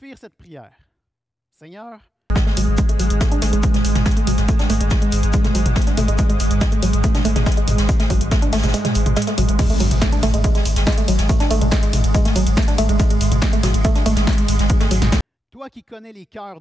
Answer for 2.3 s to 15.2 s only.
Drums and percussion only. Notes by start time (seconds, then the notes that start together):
2.36 kick, snare, shaker
2.47 snare
2.57 open hi-hat, shaker
2.78 kick, closed hi-hat, shaker
2.89 closed hi-hat
2.99 open hi-hat, shaker
3.10 closed hi-hat
3.21 kick, snare, closed hi-hat, shaker
3.32 closed hi-hat
3.42 snare, open hi-hat, shaker
3.53 closed hi-hat
3.63 kick, closed hi-hat, shaker
3.74 snare, closed hi-hat, mid tom
3.85 open hi-hat, shaker
3.95 snare, closed hi-hat, mid tom
4.06 kick, snare, closed hi-hat, shaker
4.11 closed hi-hat
4.16 closed hi-hat
4.27 mid tom, open hi-hat, shaker
4.38 snare, closed hi-hat
4.48 kick, closed hi-hat, shaker
4.59 snare, closed hi-hat
4.70 open hi-hat, shaker
4.81 closed hi-hat
4.90 kick, snare, closed hi-hat, shaker
5.02 closed hi-hat
5.12 open hi-hat, shaker
5.23 closed hi-hat
5.33 kick, closed hi-hat, shaker
5.44 snare, closed hi-hat, mid tom
5.55 open hi-hat, shaker
5.66 closed hi-hat, mid tom
5.76 kick, snare, closed hi-hat, shaker
5.82 closed hi-hat
5.87 snare, closed hi-hat
5.97 mid tom, open hi-hat, shaker
6.08 closed hi-hat
6.18 kick, closed hi-hat, shaker
6.30 closed hi-hat
6.40 open hi-hat, shaker
6.51 closed hi-hat
6.61 kick, snare, closed hi-hat, shaker
6.72 closed hi-hat
6.83 open hi-hat, shaker
6.93 closed hi-hat
7.04 kick, closed hi-hat, shaker
7.15 snare, closed hi-hat, mid tom
7.24 open hi-hat, shaker
7.36 snare, closed hi-hat, mid tom
7.46 kick, snare, closed hi-hat, shaker
7.52 closed hi-hat
7.57 closed hi-hat
7.68 mid tom, open hi-hat, shaker
7.78 snare, closed hi-hat
7.89 kick, closed hi-hat, shaker
8.00 snare, closed hi-hat
8.10 kick, open hi-hat, shaker
8.21 closed hi-hat
8.31 kick, snare, closed hi-hat, shaker
8.42 closed hi-hat
8.53 snare, open hi-hat, shaker
8.58 snare, shaker
8.63 snare, closed hi-hat, mid tom, shaker
8.68 snare, shaker
8.74 closed hi-hat, shaker
8.85 snare, closed hi-hat, mid tom
8.95 open hi-hat, shaker
9.06 closed hi-hat, mid tom
9.17 snare, closed hi-hat, shaker
9.22 closed hi-hat
9.27 snare, closed hi-hat
9.38 mid tom, open hi-hat, shaker
9.49 closed hi-hat
9.59 kick, closed hi-hat, crash, ride, shaker
9.70 closed hi-hat, ride
9.80 open hi-hat, ride, shaker
9.91 closed hi-hat, mid tom, ride
10.02 kick, snare, closed hi-hat, ride, shaker
10.12 closed hi-hat, ride
10.22 snare, mid tom, open hi-hat, ride, shaker
10.34 closed hi-hat, ride
10.44 kick, closed hi-hat, ride, shaker
10.55 snare, closed hi-hat, ride
10.65 open hi-hat, ride, shaker
10.76 snare, closed hi-hat, ride
10.86 kick, snare, closed hi-hat, ride, shaker
10.92 closed hi-hat
10.98 closed hi-hat, ride
11.08 open hi-hat, ride, shaker
11.18 snare, closed hi-hat, ride
11.29 kick, closed hi-hat, ride, shaker
11.40 snare, closed hi-hat, ride
11.51 open hi-hat, ride, shaker
11.61 closed hi-hat, mid tom, ride
11.71 kick, snare, closed hi-hat, ride, shaker
11.83 closed hi-hat, ride
11.93 mid tom, open hi-hat, ride, shaker
12.04 closed hi-hat, ride
12.14 kick, closed hi-hat, ride, shaker
12.25 snare, closed hi-hat, ride
12.36 open hi-hat, ride, shaker
12.47 closed hi-hat, ride
12.57 kick, snare, closed hi-hat, ride, shaker
12.62 closed hi-hat
12.68 snare, closed hi-hat, ride
12.78 open hi-hat, ride, shaker
12.89 closed hi-hat, ride
13.00 kick, closed hi-hat, ride, shaker
13.10 closed hi-hat, ride
13.21 open hi-hat, ride, shaker
13.32 closed hi-hat, mid tom, ride
13.42 kick, snare, closed hi-hat, ride, shaker
13.53 closed hi-hat, ride
13.63 snare, mid tom, open hi-hat, ride, shaker
13.74 closed hi-hat, ride
13.85 kick, closed hi-hat, ride, shaker
13.95 snare, closed hi-hat, ride
14.06 open hi-hat, ride, shaker
14.16 snare, closed hi-hat, ride
14.27 kick, snare, closed hi-hat, ride, shaker
14.33 closed hi-hat
14.38 closed hi-hat, ride
14.48 open hi-hat, ride, shaker
14.59 snare, closed hi-hat, ride
14.69 kick, closed hi-hat, ride, shaker
14.81 snare, closed hi-hat, ride
14.91 open hi-hat, ride, shaker
15.02 snare, closed hi-hat, mid tom, ride
15.12 kick, snare, closed hi-hat, ride, shaker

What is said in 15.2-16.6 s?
toi qui connais les cœurs